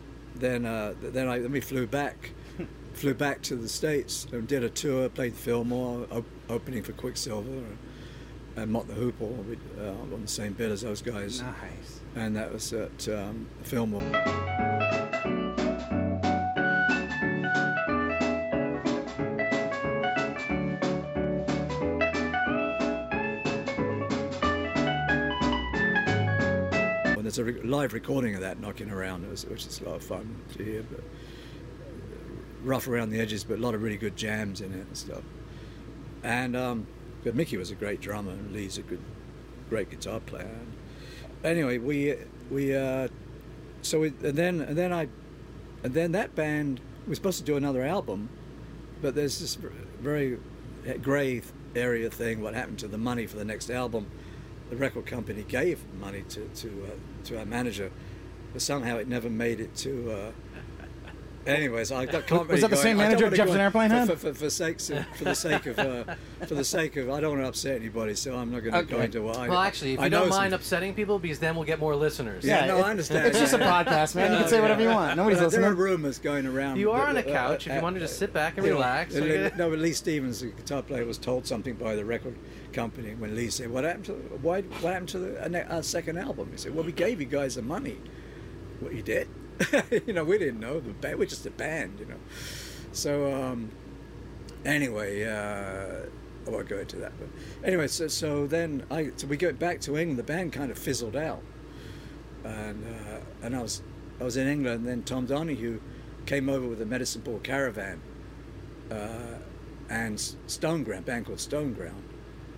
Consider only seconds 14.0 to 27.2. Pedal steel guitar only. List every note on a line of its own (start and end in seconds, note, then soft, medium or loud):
14.14 14.26 E5 medium
14.26 14.47 C#5 medium
14.47 14.78 F#5 medium
14.80 14.89 E5 medium
14.89 14.92 D#5 medium
14.89 14.98 E5 medium
15.13 15.25 E5 loud
15.26 15.56 D5 medium
16.57 16.87 F#5 medium
16.91 17.09 A5 medium
17.11 17.43 A5 loud
17.44 17.77 F#5 medium
17.77 17.82 E5 medium
17.89 18.09 D5 medium
18.09 18.70 E5 medium
19.39 19.70 E5 medium
19.72 20.06 C#5 medium
20.03 20.16 F#5 medium
20.16 20.22 E5 medium
20.36 20.82 D5 medium
22.01 22.06 E5 medium
22.13 22.35 D5 medium
22.34 22.45 F#5 medium
22.45 23.14 E5 medium
23.11 24.06 A5 medium
24.43 24.65 D5 medium
24.65 24.87 E5 medium
24.87 25.08 F#5 medium
25.09 25.30 G#5 loud
25.30 25.51 B5 loud
25.52 25.73 B5 loud
25.74 25.95 A5 medium
25.96 26.07 G#5 loud
26.07 26.28 F#5 medium
26.27 26.69 C#5 medium
26.73 27.03 E5 medium
27.05 27.16 D5 loud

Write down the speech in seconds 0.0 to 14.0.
then uh, then I then we flew back. Flew back to the states and did a tour. Played Fillmore, op- opening for Quicksilver, and, Mott the Hoople we, uh, on the same bill as those guys Nice. and that was at um, Fillmore.